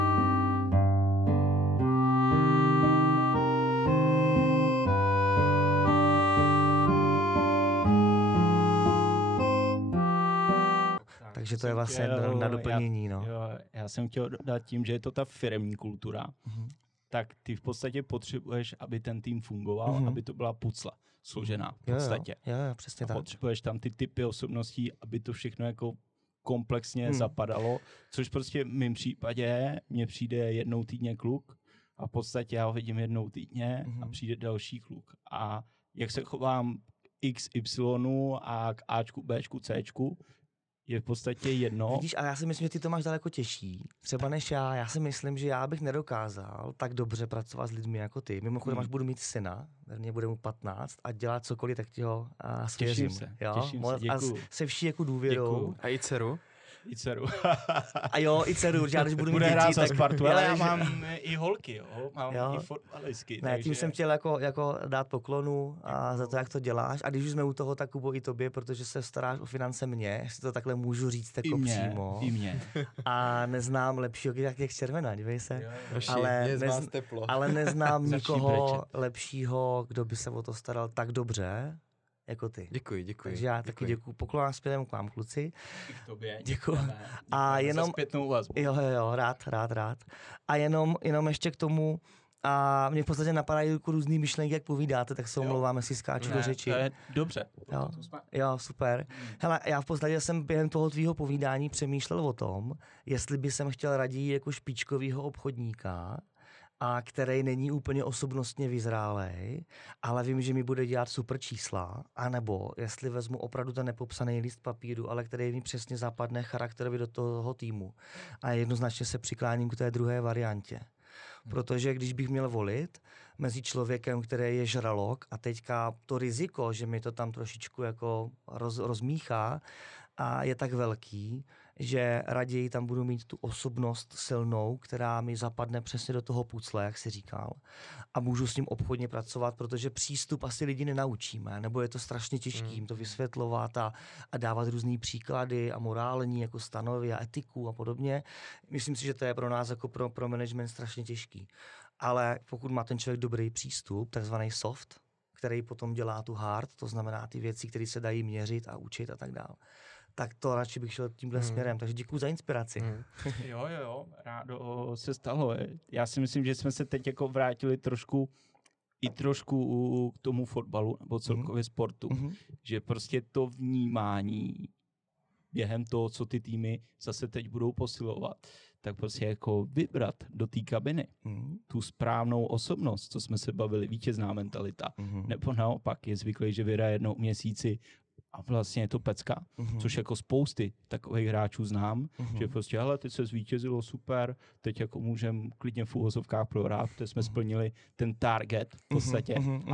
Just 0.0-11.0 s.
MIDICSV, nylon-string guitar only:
0, 0, Header, 1, 2, 480
1, 0, Start_track
1, 0, Key_signature, -3, "minor"
1, 0, Tempo, 1077199
1, 799, Time_signature, 3, 2, 24, 8
1, 799, Tempo, 1034483
1, 1759, Tempo, 998336
1, 4159, Tempo, 1069519
1, 4639, Tempo, 1129944
1, 5087, End_track
2, 0, Start_track
2, 0, Title_t, "Nylon-string guitar"
2, 0, Program_c, 0, 24
2, 0, Note_on_c, 0, 43, 30
2, 0, Note_on_c, 0, 63, 23
2, 79, Note_on_c, 0, 60, 26
2, 225, Note_off_c, 0, 63, 0
2, 300, Note_off_c, 0, 43, 0
2, 319, Note_on_c, 0, 43, 31
2, 320, Note_off_c, 0, 60, 0
2, 564, Note_on_c, 0, 50, 26
2, 566, Note_on_c, 0, 59, 27
2, 783, Note_off_c, 0, 50, 0
2, 784, Note_off_c, 0, 59, 0
2, 785, Note_off_c, 0, 43, 0
2, 798, Note_on_c, 0, 48, 30
2, 1040, Note_on_c, 0, 51, 31
2, 1279, Note_on_c, 0, 63, 27
2, 1425, Note_off_c, 0, 51, 0
2, 1518, Note_on_c, 0, 60, 30
2, 1664, Note_off_c, 0, 63, 0
2, 1757, Note_on_c, 0, 51, 31
2, 1904, Note_off_c, 0, 60, 0
2, 1998, Note_on_c, 0, 60, 34
2, 2146, Note_off_c, 0, 51, 0
2, 2223, Note_off_c, 0, 48, 0
2, 2235, Note_on_c, 0, 43, 36
2, 2241, Note_off_c, 0, 60, 0
2, 2483, Note_on_c, 0, 50, 36
2, 2726, Note_on_c, 0, 62, 36
2, 2868, Note_off_c, 0, 50, 0
2, 2964, Note_on_c, 0, 50, 35
2, 3107, Note_off_c, 0, 62, 0
2, 3208, Note_on_c, 0, 55, 33
2, 3343, Note_off_c, 0, 50, 0
2, 3439, Note_on_c, 0, 62, 36
2, 3585, Note_off_c, 0, 55, 0
2, 3654, Note_off_c, 0, 43, 0
2, 3673, Note_on_c, 0, 44, 41
2, 3677, Note_off_c, 0, 62, 0
2, 3914, Note_on_c, 0, 53, 38
2, 4161, Note_on_c, 0, 65, 37
2, 4299, Note_off_c, 0, 53, 0
2, 4395, Note_on_c, 0, 60, 32
2, 4541, Note_off_c, 0, 65, 0
2, 4620, Note_off_c, 0, 44, 0
2, 4640, Note_off_c, 0, 60, 0
2, 4640, Note_on_c, 0, 53, 38
2, 4878, Note_on_c, 0, 55, 26
2, 4880, Note_on_c, 0, 59, 28
2, 5087, Note_off_c, 0, 53, 0
2, 5087, Note_off_c, 0, 55, 0
2, 5087, Note_off_c, 0, 59, 0
2, 5087, End_track
0, 0, End_of_file